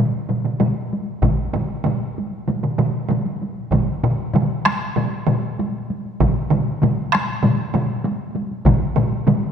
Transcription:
0.15 taiko high soft
0.29 taiko low-mid medium
0.29 taiko mid medium
0.29 taiko high soft
0.45 taiko low-mid medium
0.45 taiko mid medium
0.45 taiko high soft
0.60 taiko low-mid medium
0.60 taiko mid medium
0.60 taiko high medium
0.93 taiko high soft
1.09 taiko high soft
1.22 taiko medium
1.22 taiko low-mid medium
1.22 taiko mid medium
1.22 taiko high medium
1.39 taiko high soft
1.53 taiko low-mid medium
1.53 taiko mid medium
1.53 taiko high soft
1.71 taiko high soft
1.84 taiko low-mid medium
1.84 taiko mid medium
1.84 taiko high medium
2.02 taiko high soft
2.18 taiko high medium
2.33 taiko high soft
2.48 taiko low-mid medium
2.48 taiko mid medium
2.48 taiko high medium
2.63 taiko low-mid medium
2.63 taiko mid medium
2.63 taiko high soft
2.78 taiko low-mid loud
2.78 taiko mid medium
2.78 taiko high soft
2.95 taiko high soft
3.09 taiko low-mid medium
3.09 taiko mid medium
3.09 taiko high medium
3.25 taiko high soft
3.42 taiko high soft
3.58 taiko high soft
3.71 taiko medium
3.71 taiko low-mid medium
3.71 taiko mid loud
3.71 taiko high medium
3.89 taiko high soft
4.04 taiko low-mid medium
4.04 taiko mid medium
4.20 taiko high soft
4.34 taiko low-mid loud
4.34 taiko mid medium
4.34 taiko high medium
4.52 taiko high soft
4.65 taiko rim medium
4.65 taiko high medium
4.82 taiko high soft
4.96 taiko low-mid medium
4.96 taiko mid medium
4.96 taiko high medium
5.13 taiko high soft
5.27 taiko low-mid medium
5.27 taiko mid loud
5.27 taiko high medium
5.44 taiko high soft
5.60 taiko high medium
5.90 taiko high soft
6.05 taiko high soft
6.20 taiko medium
6.20 taiko low-mid loud
6.20 taiko mid loud
6.20 taiko high medium
6.37 taiko high soft
6.51 taiko low-mid medium
6.51 taiko mid medium
6.51 taiko high medium
6.68 taiko high soft
6.82 taiko low-mid medium
6.82 taiko mid medium
6.82 taiko high medium
6.99 taiko high soft
7.13 taiko rim medium
7.13 taiko high medium
7.30 taiko high soft
7.43 taiko low-mid medium
7.43 taiko mid medium
7.43 taiko high medium
7.60 taiko high soft
7.74 taiko low-mid loud
7.74 taiko mid medium
7.74 taiko high medium
7.91 taiko high soft
8.05 taiko high medium
8.36 taiko high medium
8.51 taiko high soft
8.65 taiko medium
8.65 taiko low-mid loud
8.65 taiko mid loud
8.65 taiko high medium
8.82 taiko high soft
8.96 taiko low-mid medium
8.96 taiko mid loud
8.96 taiko high medium
9.13 taiko high soft
9.27 taiko low-mid loud
9.27 taiko mid loud
9.27 taiko high medium
9.42 taiko high soft

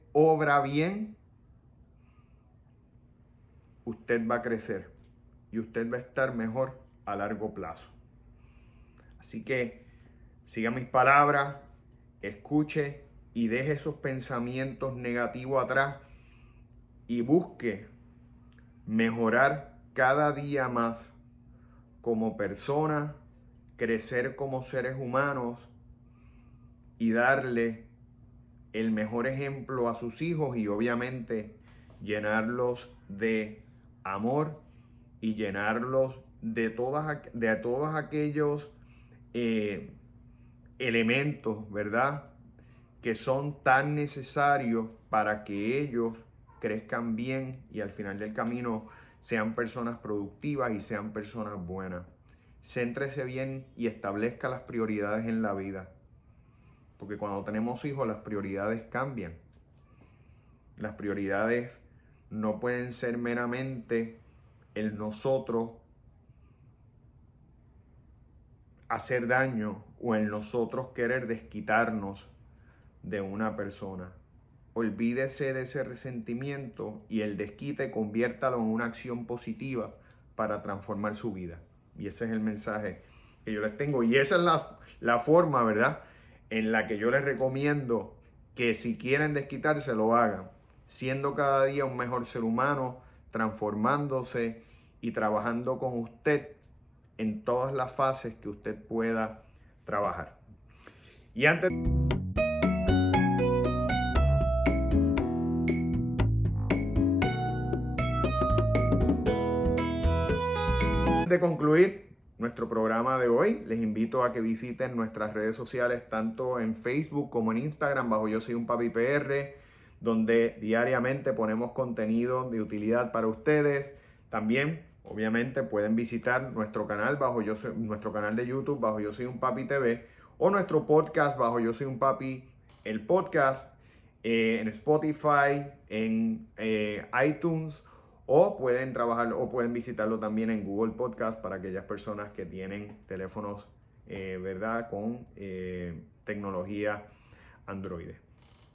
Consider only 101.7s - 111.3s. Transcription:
101.70 101.86 E2 medium
101.70 102.10 B2 medium
101.70 102.11 E3 medium
101.70 102.11 B3 medium
101.70 102.11 E4 medium
101.70 102.11 F#4 medium
101.85 102.10 C#2 medium
101.85 high bongo soft
102.11 102.35 F#2 loud
102.11 muted nylon-string guitar stroke medium
102.11 high bongo medium
102.36 102.85 D#2 medium
102.36 102.62 D#5 medium
102.36 high bongo soft
102.62 102.87 F#3 soft
102.62 102.87 A3 soft
102.62 102.87 C#4 medium
102.62 102.87 F#4 soft
102.62 102.88 E5 medium
102.62 high bongo medium
102.62 low bongo medium
102.62 claves medium
102.88 103.12 F#2 medium
102.88 103.13 F#3 medium
102.88 103.13 A3 medium
102.88 103.13 C#4 medium
102.88 103.13 F#4 medium
102.88 103.13 F#5 loud
102.88 high bongo soft
103.13 103.86 B1 medium
103.13 104.14 B2 medium
103.13 104.15 F#3 medium
103.13 104.15 B3 medium
103.13 104.15 C#4 medium
103.13 104.16 F#4 medium
103.13 103.38 G#5 loud
103.13 high bongo medium
103.13 claves medium
103.38 103.64 B4 medium
103.38 high bongo soft
103.64 103.89 D#5 medium
103.64 high bongo medium
103.89 104.14 B1 medium
103.89 104.14 F#5 loud
103.89 claves medium
104.15 104.40 C#2 loud
104.15 105.64 E5 medium
104.15 muted nylon-string guitar stroke medium
104.15 high bongo medium
104.41 104.89 B1 medium
104.41 high bongo soft
104.66 104.91 E3 soft
104.66 104.91 G#3 medium
104.66 104.91 C#4 medium
104.66 104.91 E4 medium
104.66 high bongo medium
104.66 low bongo medium
104.66 claves medium
104.91 105.16 D#2 loud
104.91 105.16 E3 medium
104.91 105.17 G#3 medium
104.91 105.17 C#4 medium
104.91 105.17 E4 medium
104.91 high bongo soft
105.17 105.95 E2 medium
105.17 106.18 B2 medium
105.17 106.18 E3 medium
105.17 106.19 B3 medium
105.17 106.19 E4 medium
105.17 106.19 F#4 medium
105.17 high bongo medium
105.68 high bongo medium
105.68 claves medium
105.93 106.18 B1 medium
105.93 high bongo soft
106.19 106.43 A1 loud
106.19 muted nylon-string guitar stroke medium
106.19 high bongo medium
106.45 106.94 G#1 medium
106.45 high bongo soft
106.70 106.95 E3 soft
106.70 106.95 G#3 medium
106.70 106.95 C#4 medium
106.70 106.95 E4 medium
106.70 high bongo medium
106.70 low bongo medium
106.70 claves medium
106.96 107.20 F#2 loud
106.96 107.22 G#3 medium
106.96 107.21 C#4 medium
106.96 107.21 E4 medium
106.96 high bongo soft
107.21 107.95 B1 medium
107.21 108.23 B2 medium
107.21 108.23 D#3 medium
107.21 108.23 A3 medium
107.21 108.24 B3 medium
107.21 108.24 F#4 medium
107.21 107.95 F#5 loud
107.21 high bongo medium
107.21 claves medium
107.48 high bongo soft
107.73 high bongo medium
107.98 108.47 B1 medium
107.98 108.23 E5 loud
107.98 claves medium
108.24 109.10 D#5 loud
108.24 muted nylon-string guitar stroke medium
108.24 high bongo medium
108.41 high bongo medium
108.50 108.98 A1 medium
108.58 high bongo medium
108.75 109.00 D#3 soft
108.75 109.00 A3 medium
108.75 109.00 B3 medium
108.75 108.99 F#4 medium
108.75 low bongo medium
108.75 claves medium
108.92 low bongo loud
109.00 109.25 D#2 loud
109.00 109.26 D#3 medium
109.00 109.26 A3 medium
109.00 109.26 B3 medium
109.00 109.25 F#4 medium
109.09 low bongo loud
109.25 109.63 E2 loud
109.25 110.27 B2 medium
109.25 110.29 E3 medium
109.25 110.28 G#3 medium
109.25 109.76 B3 medium
109.25 110.29 B3 medium
109.25 110.29 E4 medium
109.25 cowbell loud
109.65 110.02 E2 medium
109.78 110.28 E4 medium
109.78 cowbell medium
109.78 claves medium
110.03 110.28 E2 loud
110.03 111.08 B4 medium
110.03 cowbell medium
110.29 110.66 E2 medium
110.29 110.54 B4 medium
110.29 muted nylon-string guitar stroke medium
110.29 cowbell loud
110.55 111.05 G#4 medium
110.68 110.92 B1 medium
110.80 111.05 E3 medium
110.80 111.05 G#3 medium
110.80 111.06 B3 soft
110.80 111.05 E4 soft
110.80 cowbell medium
110.80 claves medium
110.93 111.26 B1 medium
111.06 111.26 E3 medium
111.06 111.26 G#3 medium
111.06 111.26 B3 medium
111.06 111.26 E4 medium
111.06 111.26 B4 medium
111.06 111.26 G#5 loud

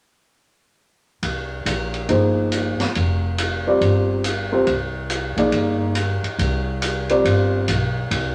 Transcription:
1.23 1.63 C2 medium
1.23 ride soft
1.66 2.06 A#1 medium
1.66 hi-hat pedal soft
1.66 ride medium
1.94 ride soft
2.09 2.76 G1 medium
2.09 2.74 F3 soft
2.09 2.74 A#3 soft
2.09 2.74 D#4 soft
2.09 2.75 G#4 soft
2.09 2.75 C5 soft
2.09 ride soft
2.52 hi-hat pedal soft
2.52 ride soft
2.80 muted upright bass stroke soft
2.80 snare soft
2.80 ride soft
2.95 3.78 F1 medium
2.95 ride soft
3.38 hi-hat pedal soft
3.38 ride soft
3.66 4.21 G3 soft
3.66 4.22 C4 soft
3.66 4.22 F4 soft
3.66 4.22 A#4 soft
3.66 4.22 D5 medium
3.81 4.63 G1 medium
3.81 ride soft
4.24 hi-hat pedal soft
4.24 ride soft
4.52 4.66 G3 medium
4.52 4.66 C4 medium
4.52 4.66 F4 soft
4.52 4.66 A#4 soft
4.52 4.66 C5 medium
4.67 5.34 C2 medium
4.67 ride soft
5.10 hi-hat pedal soft
5.10 ride soft
5.37 5.51 A#1 medium
5.37 5.93 A#3 soft
5.37 5.93 D#4 soft
5.37 5.93 G#4 soft
5.37 5.93 D5 soft
5.37 5.93 F5 medium
5.37 ride soft
5.52 6.20 G1 medium
5.52 ride soft
5.95 hi-hat pedal soft
5.95 ride soft
6.23 muted upright bass stroke soft
6.23 ride soft
6.38 7.21 C2 medium
6.38 ride soft
6.82 hi-hat pedal soft
6.82 ride soft
7.09 7.65 G3 soft
7.09 7.65 C4 soft
7.09 7.65 F4 soft
7.09 7.65 A#4 soft
7.09 7.65 D5 medium
7.09 ride soft
7.25 7.65 G1 medium
7.25 ride soft
7.68 8.08 B1 medium
7.68 hi-hat pedal soft
7.68 ride soft
8.11 8.35 C2 medium
8.11 ride soft

